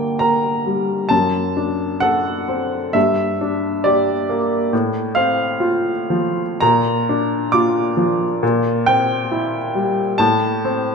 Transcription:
Already playing: D3 G3 A#3 A#4 G5
0.19 A#4 A#5
0.66 G3
1.09 F#2 A5
1.57 D4
2.00 A4 F#5
2.48 C4
2.93 G2 E5
3.41 D4
3.84 G4 D5
4.29 A#3
4.73 A2
5.15 C4 F5
5.60 F4
6.10 F3
6.61 A#2 A#5
7.09 D4
7.52 F4 D6
7.97 F3
8.43 A#2
8.86 C4 G5
9.31 E4
9.75 G3
10.18 A2 A5
10.65 C4

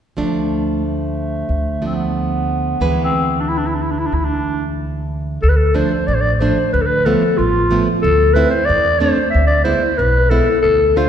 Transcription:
0.17 D2 F3 A3 D4
0.77 A3
1.49 D2
1.82 F3 A3 D4
1.86 C4
1.94 B3
2.80 D2 E3 G#3 B4
3.04 C4
3.41 D4
3.49 E4
3.58 D4
3.67 E4
3.75 D4
3.82 E4
3.91 D4
3.99 E4
4.06 D4
4.12 D2 E4
4.25 D4
5.42 D2 A4
5.49 B4
5.57 A4
5.74 F3 A3 D4 C5
6.07 A1 D5
6.15 C5
6.21 D5
6.33 D5
6.40 F3 A3 D4 C5
6.73 D2 B4
6.81 A4
6.86 B4
7.06 F3 A3 B3 A4
7.38 A1 F4
7.71 F3 A3 B3
8.02 D2 A4
8.34 A3 C4 E4 B4
8.50 C5
8.65 E2 D5
8.99 A3 C4 D4 C5
9.30 D2 E5
9.47 D5
9.64 G#3 B3 E4 C5
9.98 B1 B4
10.30 G#3 B3 E4 A4
10.62 D2 A4
10.96 A3 D4 F4 C5

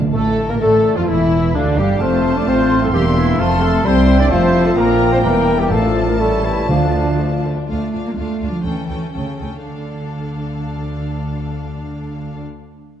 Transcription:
Already playing: D3
0.02 D3
0.13 A1 A2 D3 A3 A4
0.49 A#2 A#3 A#4
0.61 A1 A2 A3 A4 D5
0.96 F2 F3 F4
1.08 E1 E2 E3 E4 E5
1.54 D2 D3 D4 F5
1.78 G1 G2 G3 G4
2.00 F1 F2 A3 C4 F4 C5 F5 A5
2.36 D4 D5
2.47 A1 A2 A3 C4 C5 C6
2.82 A3 A4
2.93 E1 E2 G3 A#3 D4 G4 E5 C6
3.17 E3 E4
3.39 F1 F2 F3 A3 C4 F4 A4 F5 A5 C6
3.62 A3 A4
3.85 C2 G3 C4 C5 E5 G5 C6
3.96 C4
4.08 E4
4.19 C4 D4 D5
4.30 F1 F2 F3 A3 C4 C5 F5 A5
4.42 C4
4.54 E4
4.65 A3 F4 A4
4.77 A#1 A#2 A#3 A#4 D5 G5 A#5
4.89 D4
5.01 A#3
5.12 C4 D4 C5
5.23 E1 E2 E3 G3 A#3 A#4 G5
5.36 A#3
5.48 D4
5.58 G3 A#3 G4
5.71 A1 A2 F3 A3 A4 D5 F5 A5
5.83 D4
5.95 A3
6.06 A#3 D4 A#4
6.18 G3 A3 A4 C#5 E5
6.32 A3
6.43 E3 C#4 E4
6.57 A3
6.69 D2 D3 F3 A3 D4 D5 F5
6.83 D4
6.96 A3
7.08 D4
7.20 A3
7.32 D4
7.45 A3
7.58 D4
7.69 D2 A3 D4 F4 F5
7.94 D2 D4 F4 F5
8.06 A#3
8.17 D2 A3 D4 F4 F5
8.41 D2 D4 F4 F5
8.53 F3
8.64 D2 E3 C#4 A4 G5
8.88 D2 C#4 A4 G5
9.14 D2 C#3 C#4 A4 G5
9.39 D2 C#4 A4 G5
9.65 D2 D3 D4 A4 F5

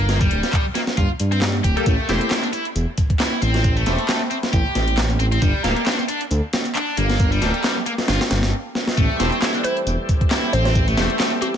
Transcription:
Already playing: G1 A#3
0.09 snare, closed hi-hat
0.21 G3, kick, closed hi-hat
0.31 D1, closed hi-hat
0.43 snare, closed hi-hat
0.53 kick, clap, closed hi-hat
0.75 A#3, snare, closed hi-hat
0.87 snare, closed hi-hat
0.97 G2 F4, kick, closed hi-hat
1.20 G2, closed hi-hat
1.32 C4, closed hi-hat
1.42 snare, clap, closed hi-hat
1.64 D1 G4, kick, closed hi-hat
1.76 G3 A#3 G4 A4 G5, closed hi-hat
1.86 A1 A3, kick, closed hi-hat
2.08 E1 A3 C4 E4 G4 C5, snare, closed hi-hat
2.20 C4, closed hi-hat
2.30 E4, snare, clap, closed hi-hat
2.43 D4, closed hi-hat
2.53 E4, closed hi-hat
2.65 closed hi-hat
2.75 E1, closed hi-hat
2.98 kick, closed hi-hat
3.10 kick, closed hi-hat
3.19 E4, snare, clap, closed hi-hat
3.41 A1 C4, closed hi-hat
3.54 snare, closed hi-hat
3.64 kick, closed hi-hat
3.76 A3, closed hi-hat
3.86 E1 A3 E4 G4 C5, snare, closed hi-hat
3.98 closed hi-hat
4.09 snare, clap, closed hi-hat
4.31 C4, closed hi-hat
4.43 snare, closed hi-hat
4.53 A1 G4, kick, closed hi-hat
4.75 A1, snare, closed hi-hat
4.88 closed hi-hat
4.98 snare, clap, closed hi-hat
5.10 closed hi-hat
5.20 A1 C4, closed hi-hat
5.32 C4, closed hi-hat
5.42 G1 G3, kick, closed hi-hat
5.64 D1 A#3 G4 A4 F5, snare, closed hi-hat
5.76 A#3, closed hi-hat
5.87 D4, snare, clap, closed hi-hat
5.99 C4, closed hi-hat
6.08 D4, closed hi-hat
6.21 closed hi-hat
6.31 D2, closed hi-hat
6.53 snare, closed hi-hat
6.65 closed hi-hat
6.75 D4, clap, closed hi-hat
6.97 G1 A#3, closed hi-hat
7.10 snare, closed hi-hat
7.20 kick, closed hi-hat
7.32 G3, closed hi-hat
7.41 D1 A#3 G4 A4 F5, snare, closed hi-hat
7.54 closed hi-hat
7.64 snare, clap, closed hi-hat
7.86 A#3, closed hi-hat
7.98 snare, closed hi-hat
8.08 G1 F4, snare, closed hi-hat
8.21 snare, closed hi-hat
8.31 G1, snare, closed hi-hat
8.43 snare, closed hi-hat
8.75 snare
8.87 snare
8.97 A1 E3 G3 A3 C4 G4, kick, closed hi-hat
9.20 E1 A3 C4 E4 G4 C5, snare, closed hi-hat
9.31 C4, closed hi-hat
9.42 E4, snare, clap, closed hi-hat
9.54 D4, closed hi-hat
9.64 E4 C5, closed hi-hat
9.77 closed hi-hat
9.86 E1, closed hi-hat
10.09 kick, closed hi-hat
10.21 kick, closed hi-hat
10.31 E4, snare, clap, closed hi-hat
10.53 A1 C4 C5, closed hi-hat
10.65 C5, snare, closed hi-hat
10.75 kick, closed hi-hat
10.87 A3, closed hi-hat
10.97 E1 A3 E4 G4 C5, snare, closed hi-hat
11.10 closed hi-hat
11.20 snare, clap, closed hi-hat
11.41 C4 G4, closed hi-hat

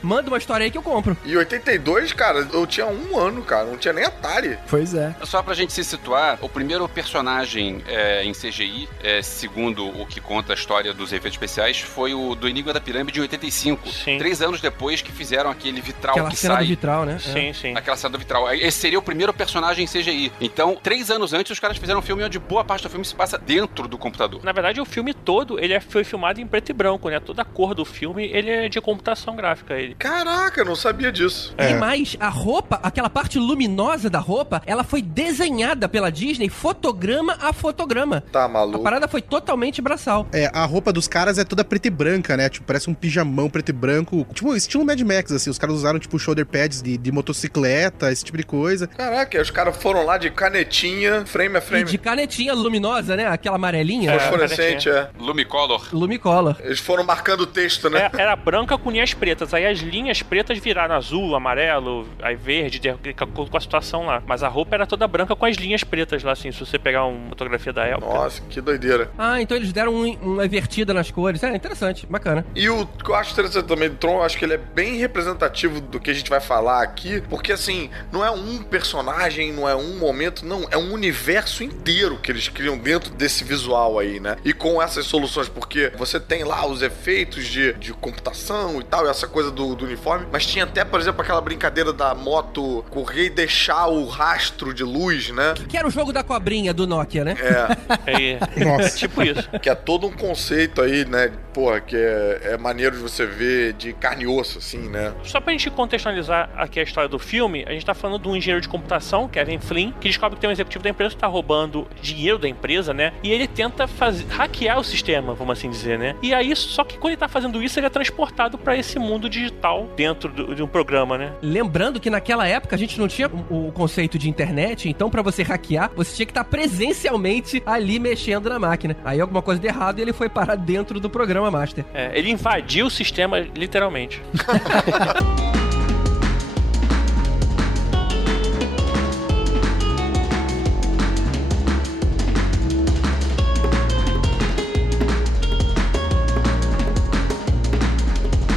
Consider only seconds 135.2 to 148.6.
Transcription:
Already playing: G#3 C#4 G4 A#4
135.20 A#1, kick, closed hi-hat, ride
135.37 F4, snare, closed hi-hat, ride, shaker
135.46 snare
135.54 G#4, snare, closed hi-hat, ride
135.63 snare
135.72 closed hi-hat, ride, shaker
135.80 F1, snare, shaker
135.89 snare, closed hi-hat, ride
136.06 kick, closed hi-hat, ride, shaker
136.14 shaker
136.23 snare, closed hi-hat, ride
136.31 snare
136.40 open hi-hat, ride, shaker
136.48 snare
136.56 A#1, kick, closed hi-hat, ride
136.74 snare, closed hi-hat, ride, shaker
136.82 snare
136.91 snare, closed hi-hat, ride
136.99 snare
137.08 closed hi-hat, ride, shaker
137.16 F1, snare, shaker
137.25 closed hi-hat, ride
137.33 ride
137.42 kick, closed hi-hat, ride, shaker
137.50 snare, shaker
137.59 snare, closed hi-hat, ride
137.67 G#1
137.76 F1, open hi-hat, ride, shaker
137.84 snare
137.93 F#1 F#3 E4 F#4 A4, kick, closed hi-hat, ride
138.10 A4, snare, closed hi-hat, ride, shaker
138.18 snare
138.26 snare, closed hi-hat, ride
138.36 snare
138.44 closed hi-hat, ride, shaker
138.53 C#2, snare, shaker
138.61 B4, snare, closed hi-hat, ride
138.78 C#5, kick, snare, closed hi-hat, ride, shaker
138.87 snare, ride, shaker
138.95 snare, closed hi-hat, ride
139.03 snare, ride
139.12 open hi-hat, ride, shaker
139.20 snare
139.29 F#1 A4, kick, closed hi-hat, ride
139.46 snare, closed hi-hat, ride, shaker
139.55 snare
139.63 snare, closed hi-hat, ride
139.73 snare
139.80 G#4, closed hi-hat, ride, shaker
139.89 C#2, snare, shaker
139.97 F#4, closed hi-hat, ride
140.07 ride
140.15 F#4, kick, closed hi-hat, ride, shaker
140.23 snare, shaker
140.31 snare, closed hi-hat, ride
140.49 B1, open hi-hat, ride, shaker
140.57 snare
140.66 F#1, kick, closed hi-hat, ride
140.83 snare, closed hi-hat, ride, shaker
140.91 snare
140.99 snare, closed hi-hat, ride
141.09 snare
141.16 closed hi-hat, ride, shaker
141.25 C#2, snare, shaker
141.34 snare, closed hi-hat, ride
141.51 kick, snare, closed hi-hat, ride, shaker
141.59 snare, shaker
141.68 snare, closed hi-hat, ride
141.76 snare
141.85 open hi-hat, ride, shaker
142.02 F#1, kick, closed hi-hat, ride
142.11 snare
142.19 snare, closed hi-hat, ride, shaker
142.27 snare
142.36 snare, closed hi-hat, ride
142.45 snare
142.53 kick, snare, closed hi-hat, ride, shaker
142.61 C#2, snare, shaker
142.70 closed hi-hat, ride
142.79 ride
142.87 kick, snare, closed hi-hat, ride, shaker
142.95 snare, ride, shaker
143.04 snare, closed hi-hat, ride
143.13 snare, ride
143.21 snare, open hi-hat, ride, shaker
143.30 B1, snare, ride
143.38 A#1 G#3 C#4 A#4 C#5, kick, closed hi-hat, ride
143.55 snare, closed hi-hat, ride, shaker
143.64 snare, high bongo
143.73 snare, closed hi-hat, ride
143.80 snare
143.90 C5, closed hi-hat, ride, shaker
143.98 F1, snare, shaker
144.06 snare, closed hi-hat, ride
144.15 high bongo
144.23 A#4, kick, snare, closed hi-hat, ride, shaker
144.32 snare, ride, shaker
144.41 G#4, snare, closed hi-hat, ride
144.49 snare, ride
144.57 G#4, open hi-hat, ride, high bongo, shaker
144.66 snare
144.75 A#1, kick, closed hi-hat, ride
144.92 snare, closed hi-hat, ride, shaker
145.00 snare, high bongo
145.08 snare, closed hi-hat, ride
145.17 snare
145.26 closed hi-hat, ride, shaker
145.34 F1, snare, shaker
145.42 A#4, closed hi-hat, ride
145.52 ride, high bongo
145.60 kick, closed hi-hat, ride, shaker
145.69 snare, shaker
145.76 snare, closed hi-hat, ride
145.94 D#2 C#5, open hi-hat, ride, high bongo, shaker
146.02 snare
146.11 A#1, kick, closed hi-hat, ride
146.28 snare, closed hi-hat, ride, shaker
146.36 snare, high bongo
146.45 snare, closed hi-hat, ride
146.54 snare
146.62 closed hi-hat, ride, shaker
146.71 F1, snare, shaker
146.79 snare, closed hi-hat, ride
146.87 high bongo
146.96 kick, closed hi-hat, ride, shaker
147.05 shaker
147.13 snare, closed hi-hat, ride
147.22 snare
147.30 open hi-hat, ride, high bongo, shaker
147.39 snare
147.47 A#1, kick, closed hi-hat, ride
147.64 snare, closed hi-hat, ride, shaker
147.73 snare, high bongo
147.81 snare, closed hi-hat, ride
147.90 snare
147.98 closed hi-hat, ride, shaker
148.07 F1, snare, shaker
148.16 closed hi-hat, ride
148.24 ride, high bongo
148.33 kick, closed hi-hat, ride, shaker
148.41 snare, shaker
148.49 snare, closed hi-hat, ride

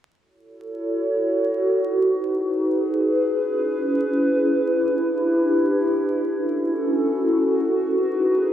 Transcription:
0.20 E4 F#4 A4 C#5
1.68 D#4 G#4 B4
3.17 C#4 E4
4.65 D4 G4
6.13 C#4 F#4 A4
7.61 D#4 G#4 B4

